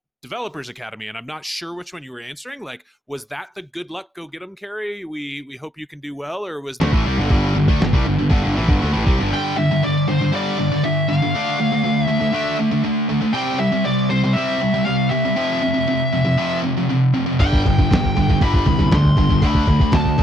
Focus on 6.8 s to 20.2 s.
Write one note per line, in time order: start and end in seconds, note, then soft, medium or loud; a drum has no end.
6.80 6.92 D2 loud
6.80 6.92 D3 loud
6.80 6.93 A3 loud
6.80 snare loud
6.80 crash medium
6.92 7.05 A1 loud
6.92 7.05 A2 loud
6.92 7.05 E3 loud
6.92 kick loud
7.05 7.17 C2 loud
7.05 7.17 C3 loud
7.05 7.18 G3 medium
7.18 7.30 G1 loud
7.18 7.30 G2 medium
7.18 7.30 D3 loud
7.30 7.54 G1 medium
7.30 7.54 G2 medium
7.30 7.55 D3 loud
7.30 7.56 G3 loud
7.30 kick loud
7.30 crash medium
7.55 7.67 G1 medium
7.55 7.68 G2 medium
7.55 7.67 D3 medium
7.68 7.80 D2 loud
7.68 7.80 D3 medium
7.68 7.80 A3 loud
7.68 kick loud
7.81 7.93 G1 medium
7.81 7.94 G2 medium
7.81 7.93 D3 medium
7.81 snare loud
7.81 crash medium
7.93 8.05 C2 loud
7.93 8.05 C3 medium
7.93 8.06 G3 loud
7.93 kick loud
8.06 8.19 G1 medium
8.06 8.17 G2 medium
8.06 8.18 D3 medium
8.18 8.30 G1 medium
8.18 8.28 G2 medium
8.18 8.30 D3 medium
8.29 8.42 G1 loud
8.29 8.42 G2 medium
8.29 8.42 D3 loud
8.29 kick loud
8.29 crash medium
8.43 8.57 G1 loud
8.43 8.55 G2 medium
8.43 8.55 D3 loud
8.56 8.68 A1 medium
8.56 8.68 A2 medium
8.56 8.68 E3 loud
8.68 8.80 G1 medium
8.68 8.81 G2 medium
8.68 8.79 D3 loud
8.68 kick loud
8.81 8.94 D2 medium
8.81 8.93 D3 medium
8.81 8.93 A3 loud
8.81 crash medium
8.93 9.06 A1 loud
8.93 9.05 A2 loud
8.93 9.05 E3 loud
9.05 9.18 C2 loud
9.05 9.18 C3 medium
9.05 9.18 G3 loud
9.05 kick loud
9.19 9.32 G1 medium
9.19 9.30 G2 medium
9.19 9.31 D3 loud
9.31 9.55 G2 medium
9.31 9.56 D3 medium
9.31 9.56 G3 loud
9.31 9.56 G5 loud
9.57 9.70 G2 medium
9.57 9.70 D3 medium
9.57 9.83 E5 loud
9.71 9.82 G2 medium
9.71 9.83 D3 medium
9.83 10.05 G2 medium
9.83 10.06 D3 medium
9.83 10.08 D5 medium
10.08 10.20 G2 medium
10.08 10.20 D3 medium
10.08 10.34 C5 medium
10.21 10.31 G2 medium
10.21 10.31 D3 medium
10.32 10.56 G2 medium
10.32 10.56 D3 loud
10.32 10.57 G3 loud
10.32 10.81 D5 medium
10.58 10.70 G2 medium
10.58 10.70 D3 medium
10.72 10.82 G2 medium
10.72 10.83 D3 medium
10.84 11.06 G2 medium
10.84 11.06 D3 medium
10.84 11.08 E5 loud
11.09 11.21 G2 medium
11.09 11.21 D3 medium
11.09 12.04 F5 loud
11.22 11.34 G2 medium
11.22 11.34 D3 medium
11.35 11.58 D3 loud
11.35 11.58 A3 medium
11.35 11.58 D4 loud
11.60 11.71 D3 medium
11.60 11.71 A3 medium
11.72 11.83 D3 medium
11.72 11.83 A3 medium
11.84 12.07 D3 medium
11.84 12.07 A3 loud
12.04 12.56 E5 loud
12.08 12.20 D3 medium
12.08 12.19 A3 medium
12.21 12.33 D3 medium
12.21 12.33 A3 medium
12.34 12.58 D3 medium
12.34 12.58 A3 loud
12.34 12.58 D4 loud
12.59 12.71 D3 medium
12.59 12.70 A3 medium
12.72 12.82 D3 medium
12.72 12.83 A3 medium
12.84 13.07 D3 medium
12.84 13.07 A3 medium
13.09 13.21 D3 medium
13.09 13.20 A3 medium
13.21 13.33 D3 medium
13.21 13.34 A3 medium
13.33 13.58 C3 loud
13.33 13.58 G3 medium
13.33 13.59 C4 loud
13.33 13.59 G5 loud
13.59 13.71 C3 medium
13.59 13.71 G3 medium
13.59 13.83 E5 loud
13.72 13.84 C3 medium
13.72 13.84 G3 loud
13.85 14.08 C3 medium
13.85 14.08 G3 medium
13.85 14.10 D5 loud
14.10 14.23 C3 medium
14.10 14.22 G3 medium
14.10 14.34 C5 medium
14.24 14.35 C3 medium
14.24 14.36 G3 medium
14.33 14.60 C3 medium
14.33 14.60 G3 loud
14.33 14.85 E5 loud
14.38 14.61 C4 loud
14.61 14.73 C3 medium
14.61 14.73 G3 medium
14.74 14.85 C3 medium
14.74 14.85 G3 medium
14.85 15.09 C3 medium
14.85 15.09 G3 medium
14.85 15.10 F5 medium
15.10 15.24 C3 medium
15.10 15.24 G3 medium
15.10 16.58 E5 loud
15.25 15.35 C3 medium
15.25 15.37 G3 medium
15.36 15.60 F2 medium
15.36 15.60 C3 loud
15.36 15.61 F3 loud
15.62 15.73 F2 medium
15.62 15.72 C3 medium
15.74 15.86 F2 medium
15.74 15.87 C3 loud
15.87 16.10 F2 medium
15.87 16.10 C3 medium
16.12 16.23 F2 medium
16.12 16.23 C3 medium
16.24 16.36 F2 medium
16.24 16.37 C3 medium
16.38 16.62 F2 medium
16.38 16.62 C3 loud
16.38 16.62 F3 medium
16.63 16.76 F2 medium
16.63 16.76 C3 medium
16.77 16.89 F2 medium
16.77 16.89 C3 medium
16.90 17.12 F2 medium
16.90 17.12 C3 medium
17.14 17.26 F2 medium
17.14 17.25 C3 medium
17.26 17.39 F2 medium
17.26 17.39 C3 medium
17.39 17.63 G1 medium
17.39 17.63 G2 medium
17.39 17.63 D3 medium
17.39 17.63 G3 loud
17.39 18.37 G5 medium
17.39 kick medium
17.39 crash medium
17.53 kick medium
17.65 17.88 G1 loud
17.65 17.77 G2 medium
17.65 17.77 D3 medium
17.65 kick medium
17.65 crash medium
17.78 17.90 G2 medium
17.78 17.90 D3 medium
17.78 kick medium
17.91 18.14 G1 medium
17.91 18.13 G2 medium
17.91 18.13 D3 medium
17.91 kick medium
17.91 snare loud
17.91 crash medium
18.04 kick medium
18.16 18.39 G1 medium
18.16 18.29 G2 medium
18.16 18.28 D3 medium
18.16 kick medium
18.16 crash medium
18.29 18.40 G2 medium
18.29 18.41 D3 medium
18.29 kick medium
18.41 18.64 G1 medium
18.41 18.65 G2 medium
18.41 18.65 D3 medium
18.41 18.65 G3 medium
18.41 18.94 B5 loud
18.41 kick medium
18.41 crash medium
18.54 kick medium
18.66 18.89 C2 medium
18.66 18.79 G2 medium
18.66 18.78 D3 medium
18.66 kick medium
18.66 crash medium
18.79 18.92 G2 medium
18.79 18.91 D3 medium
18.79 kick medium
18.91 19.15 D2 medium
18.91 19.15 G2 medium
18.91 19.15 D3 medium
18.91 19.41 C6 loud
18.91 kick medium
18.91 snare loud
18.91 crash medium
19.04 kick medium
19.17 19.40 G1 loud
19.17 19.30 G2 medium
19.17 19.29 D3 medium
19.17 kick medium
19.17 crash medium
19.30 19.43 G2 medium
19.30 19.41 D3 medium
19.30 kick medium
19.42 19.66 D2 medium
19.42 19.66 D3 loud
19.42 19.67 A3 loud
19.42 19.67 D4 loud
19.42 kick medium
19.42 crash medium
19.46 19.96 B5 loud
19.55 kick medium
19.67 19.91 D2 medium
19.67 19.80 D3 medium
19.67 19.80 A3 medium
19.67 kick medium
19.67 crash medium
19.80 19.92 D3 medium
19.80 19.92 A3 medium
19.80 kick medium
19.92 20.16 D2 medium
19.92 20.16 D3 medium
19.92 20.16 A3 medium
19.92 20.23 A5 medium
19.92 kick medium
19.92 snare loud
19.92 crash medium
20.05 kick medium
20.18 20.23 D2 loud
20.18 20.23 D3 medium
20.18 20.23 A3 medium
20.18 kick medium
20.18 crash medium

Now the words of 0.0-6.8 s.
developers academy and i'm not sure which one you were answering like was that the good luck go get them Carrie we we hope you can do well or was